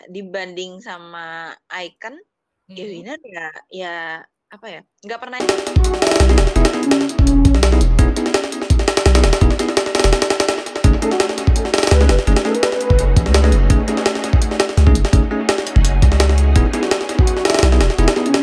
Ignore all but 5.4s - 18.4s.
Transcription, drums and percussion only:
5.40 snare soft
5.49 snare loud
5.49 closed hi-hat medium
5.58 snare soft
5.67 snare soft
5.67 closed hi-hat medium
5.76 kick loud
5.84 closed hi-hat medium
5.94 snare soft
6.02 snare medium
6.02 closed hi-hat medium
6.07 snare medium
6.07 closed hi-hat medium
6.11 snare medium
6.11 closed hi-hat medium
6.16 snare loud
6.16 closed hi-hat medium
6.20 snare loud
6.20 closed hi-hat medium
6.29 snare medium
6.38 snare loud
6.38 closed hi-hat medium
6.47 snare soft
6.56 closed hi-hat medium
6.65 snare loud
6.65 closed hi-hat medium
6.73 snare soft
6.83 closed hi-hat medium
6.91 snare loud
6.91 closed hi-hat medium
7.01 snare medium
7.09 closed hi-hat medium
7.19 kick loud
7.27 closed hi-hat medium
7.45 kick loud
7.45 closed hi-hat medium
7.55 snare soft
7.63 snare loud
7.63 closed hi-hat medium
7.72 snare soft
7.81 closed hi-hat medium
7.99 kick loud
7.99 closed hi-hat medium
8.16 closed hi-hat medium
8.26 snare soft
8.34 snare loud
8.34 closed hi-hat loud
8.44 snare medium
8.52 closed hi-hat medium
8.62 snare soft
8.70 kick medium
8.70 closed hi-hat medium
8.79 snare soft
8.88 snare loud
8.88 closed hi-hat medium
8.97 snare loud
8.97 closed hi-hat medium
9.06 snare loud
9.06 closed hi-hat medium
9.15 snare loud
9.15 closed hi-hat medium
9.24 snare loud
9.24 closed hi-hat medium
9.33 snare loud
9.33 closed hi-hat medium
9.41 kick medium
9.41 closed hi-hat medium
9.51 snare soft
9.59 snare soft
9.59 closed hi-hat medium
9.69 snare soft
9.77 snare loud
9.77 closed hi-hat medium
9.86 snare medium
9.95 snare medium
9.95 closed hi-hat medium
9.99 snare medium
9.99 closed hi-hat medium
10.04 snare loud
10.04 closed hi-hat medium
10.13 snare loud
10.13 closed hi-hat medium
10.22 snare loud
10.22 closed hi-hat medium
10.30 snare loud
10.30 closed hi-hat medium
10.40 snare loud
10.40 closed hi-hat medium
10.49 snare loud
10.49 closed hi-hat medium
10.58 snare soft
10.66 closed hi-hat medium
10.76 snare soft
10.84 kick loud
10.84 closed hi-hat medium
11.02 closed hi-hat medium
11.11 snare soft
11.20 snare loud
11.20 closed hi-hat medium
11.29 snare medium
11.38 snare soft
11.38 closed hi-hat medium
11.47 kick medium
11.56 closed hi-hat medium
11.65 snare soft
11.74 snare medium
11.74 closed hi-hat medium
11.78 snare medium
11.78 closed hi-hat medium
11.83 snare medium
11.83 closed hi-hat medium
11.87 snare medium
11.87 closed hi-hat medium
11.91 snare loud
11.91 closed hi-hat medium
12.01 snare medium
12.09 snare loud
12.09 closed hi-hat medium
12.19 snare soft
12.27 closed hi-hat medium
12.36 snare loud
12.36 closed hi-hat medium
12.45 snare soft
12.55 closed hi-hat medium
12.63 snare loud
12.63 closed hi-hat medium
12.72 snare medium
12.81 closed hi-hat medium
12.90 kick medium
12.99 closed hi-hat medium
13.16 kick loud
13.16 closed hi-hat medium
13.26 snare soft
13.34 snare loud
13.34 closed hi-hat medium
13.44 snare medium
13.52 closed hi-hat medium
13.70 kick loud
13.70 closed hi-hat medium
13.88 closed hi-hat medium
13.97 snare soft
14.06 snare loud
14.06 closed hi-hat medium
14.15 snare medium
14.24 snare soft
14.24 closed hi-hat medium
14.33 kick loud
14.42 closed hi-hat medium
14.51 snare soft
14.60 snare loud
14.60 closed hi-hat medium
14.69 snare soft
14.77 snare soft
14.77 closed hi-hat medium
14.87 kick medium
14.95 closed hi-hat medium
15.05 snare medium
15.13 kick loud
15.13 closed hi-hat medium
15.49 snare loud
15.49 closed hi-hat medium
15.58 snare medium
15.67 closed hi-hat medium
15.76 kick loud
15.85 closed hi-hat medium
16.02 kick medium
16.02 closed hi-hat medium
16.12 snare soft
16.20 snare loud
16.20 closed hi-hat medium
16.29 snare medium
16.38 closed hi-hat medium
16.56 kick loud
16.56 closed hi-hat medium
16.73 closed hi-hat medium
16.83 snare soft
16.91 snare loud
16.91 closed hi-hat medium
17.01 snare soft
17.09 snare soft
17.09 closed hi-hat medium
17.19 kick loud
17.27 closed hi-hat medium
17.37 snare soft
17.45 snare medium
17.45 closed hi-hat medium
17.50 snare medium
17.50 closed hi-hat medium
17.54 snare medium
17.54 closed hi-hat medium
17.59 snare medium
17.59 closed hi-hat medium
17.63 snare loud
17.63 closed hi-hat medium
17.72 snare medium
17.81 snare loud
17.81 closed hi-hat medium
17.90 snare soft
17.98 closed hi-hat medium
18.08 snare loud
18.08 closed hi-hat medium
18.16 snare soft
18.26 closed hi-hat medium
18.34 snare loud
18.34 closed hi-hat medium

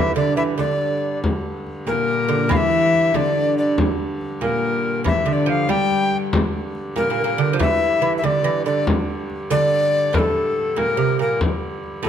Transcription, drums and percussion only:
0.37 frame drum soft
0.59 frame drum medium
1.24 frame drum medium
1.67 frame drum soft
1.87 frame drum medium
2.51 frame drum medium
2.94 frame drum soft
3.14 frame drum medium
3.78 frame drum medium
4.21 frame drum soft
4.42 frame drum medium
5.06 frame drum medium
5.48 frame drum soft
5.69 frame drum medium
5.90 frame drum soft
6.12 frame drum soft
6.33 frame drum medium
6.75 frame drum soft
6.96 frame drum medium
7.60 frame drum medium
8.24 frame drum medium
8.87 frame drum medium
9.30 frame drum soft
9.51 frame drum medium
10.14 frame drum medium
10.35 frame drum soft
10.78 frame drum medium
10.99 frame drum soft
11.41 frame drum medium
11.83 frame drum soft
12.04 frame drum medium

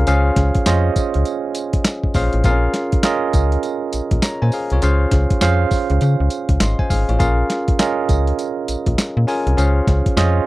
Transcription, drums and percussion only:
0.07 closed hi-hat medium
0.07 tambourine medium
0.36 kick loud
0.36 snare medium
0.36 closed hi-hat medium
0.55 kick loud
0.55 closed hi-hat medium
0.66 snare loud
0.66 clap loud
0.66 closed hi-hat medium
0.66 tambourine loud
0.96 kick loud
0.96 closed hi-hat medium
0.96 tambourine medium
1.14 closed hi-hat medium
1.25 closed hi-hat medium
1.25 tambourine medium
1.55 closed hi-hat medium
1.55 tambourine medium
1.73 kick medium
1.73 closed hi-hat medium
1.85 snare loud
1.85 clap loud
1.85 closed hi-hat medium
1.85 tambourine loud
2.04 kick loud
2.14 kick loud
2.14 open hi-hat medium
2.14 tambourine medium
2.33 closed hi-hat medium
2.44 kick loud
2.44 closed hi-hat medium
2.44 tambourine medium
2.74 snare medium
2.74 closed hi-hat medium
2.92 kick loud
2.92 closed hi-hat medium
3.03 snare loud
3.03 clap loud
3.03 closed hi-hat medium
3.03 tambourine loud
3.33 kick loud
3.33 closed hi-hat medium
3.33 tambourine medium
3.52 closed hi-hat medium
3.63 closed hi-hat medium
3.63 tambourine medium
3.93 closed hi-hat medium
3.93 tambourine medium
4.11 kick loud
4.11 closed hi-hat medium
4.22 snare loud
4.22 clap loud
4.22 closed hi-hat medium
4.22 tambourine loud
4.52 open hi-hat medium
4.52 tambourine medium
4.70 closed hi-hat medium
4.82 closed hi-hat medium
4.82 tambourine medium
5.11 kick loud
5.11 snare medium
5.11 closed hi-hat medium
5.30 kick loud
5.30 closed hi-hat medium
5.41 snare loud
5.41 clap loud
5.41 closed hi-hat medium
5.41 tambourine loud
5.71 kick loud
5.71 open hi-hat medium
5.71 tambourine medium
5.90 closed hi-hat soft
6.01 closed hi-hat medium
6.01 tambourine medium
6.30 closed hi-hat medium
6.30 tambourine medium
6.49 kick medium
6.49 closed hi-hat medium
6.60 snare loud
6.60 clap loud
6.60 closed hi-hat medium
6.60 tambourine loud
6.79 kick loud
6.90 kick loud
6.90 open hi-hat medium
6.90 tambourine medium
7.09 closed hi-hat medium
7.20 kick loud
7.20 closed hi-hat medium
7.20 tambourine medium
7.50 snare medium
7.50 closed hi-hat medium
7.68 kick loud
7.68 closed hi-hat medium
7.79 snare loud
7.79 clap loud
7.79 closed hi-hat medium
7.79 tambourine loud
8.09 kick loud
8.09 closed hi-hat medium
8.09 tambourine medium
8.27 closed hi-hat medium
8.39 closed hi-hat medium
8.39 tambourine medium
8.68 closed hi-hat medium
8.68 tambourine medium
8.86 kick medium
8.86 closed hi-hat medium
8.98 snare loud
8.98 clap medium
8.98 closed hi-hat medium
8.98 tambourine loud
9.28 open hi-hat medium
9.28 tambourine medium
9.47 closed hi-hat medium
9.58 closed hi-hat medium
9.58 tambourine medium
9.87 kick loud
9.87 snare medium
9.87 closed hi-hat medium
10.06 kick loud
10.06 closed hi-hat medium
10.17 snare loud
10.17 clap loud
10.17 closed hi-hat medium
10.17 tambourine loud

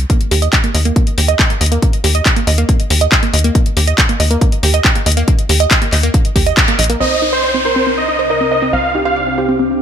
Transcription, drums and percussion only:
0.10 kick loud
0.10 closed hi-hat medium
0.21 closed hi-hat soft
0.31 open hi-hat loud
0.42 closed hi-hat soft
0.53 kick loud
0.53 clap loud
0.53 closed hi-hat medium
0.64 closed hi-hat soft
0.75 open hi-hat loud
0.85 closed hi-hat soft
0.96 kick loud
0.96 closed hi-hat medium
1.07 closed hi-hat soft
1.18 open hi-hat loud
1.29 closed hi-hat soft
1.39 kick loud
1.39 clap loud
1.39 closed hi-hat soft
1.50 closed hi-hat soft
1.61 open hi-hat loud
1.66 closed hi-hat medium
1.72 closed hi-hat soft
1.82 kick loud
1.82 closed hi-hat medium
1.93 closed hi-hat medium
2.04 open hi-hat loud
2.15 closed hi-hat medium
2.26 kick loud
2.26 clap loud
2.26 closed hi-hat medium
2.36 closed hi-hat medium
2.47 open hi-hat medium
2.58 closed hi-hat medium
2.69 kick loud
2.69 closed hi-hat medium
2.80 closed hi-hat medium
2.90 open hi-hat loud
3.01 closed hi-hat soft
3.12 kick loud
3.12 clap loud
3.12 closed hi-hat soft
3.23 closed hi-hat soft
3.34 open hi-hat loud
3.39 closed hi-hat medium
3.44 closed hi-hat medium
3.55 kick loud
3.55 closed hi-hat medium
3.66 closed hi-hat medium
3.77 open hi-hat loud
3.88 closed hi-hat medium
3.98 kick loud
3.98 clap loud
3.98 closed hi-hat medium
4.09 closed hi-hat medium
4.20 open hi-hat medium
4.31 closed hi-hat medium
4.41 kick loud
4.41 closed hi-hat medium
4.52 closed hi-hat medium
4.63 open hi-hat loud
4.74 closed hi-hat medium
4.85 kick loud
4.85 clap loud
4.85 closed hi-hat soft
4.95 closed hi-hat medium
5.06 open hi-hat loud
5.12 closed hi-hat medium
5.17 closed hi-hat medium
5.28 kick loud
5.28 closed hi-hat medium
5.39 closed hi-hat medium
5.49 open hi-hat loud
5.60 closed hi-hat medium
5.71 kick loud
5.71 clap loud
5.71 closed hi-hat medium
5.82 closed hi-hat medium
5.93 clap soft
5.93 open hi-hat loud
6.03 closed hi-hat medium
6.14 kick loud
6.14 closed hi-hat medium
6.25 closed hi-hat medium
6.36 kick medium
6.36 open hi-hat loud
6.46 closed hi-hat medium
6.57 kick loud
6.57 clap loud
6.57 closed hi-hat soft
6.68 closed hi-hat medium
6.79 open hi-hat loud
6.84 closed hi-hat medium
6.90 closed hi-hat medium
7.00 crash medium

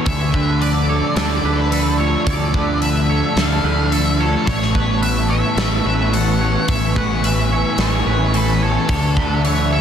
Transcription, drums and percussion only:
0.06 kick loud
0.06 open hi-hat soft
0.34 kick medium
0.62 open hi-hat soft
1.16 snare loud
1.16 open hi-hat medium
1.72 open hi-hat medium
2.27 kick loud
2.27 open hi-hat medium
2.54 kick medium
2.82 open hi-hat medium
3.37 snare loud
3.37 open hi-hat soft
3.92 open hi-hat medium
4.47 kick loud
4.47 open hi-hat soft
4.62 snare soft
4.75 kick medium
5.03 open hi-hat soft
5.58 snare medium
5.58 open hi-hat soft
6.13 open hi-hat medium
6.68 kick loud
6.68 open hi-hat medium
6.96 kick medium
7.24 open hi-hat medium
7.78 snare loud
7.78 open hi-hat medium
8.34 open hi-hat medium
8.89 kick loud
8.89 open hi-hat medium
9.17 kick medium
9.45 open hi-hat soft

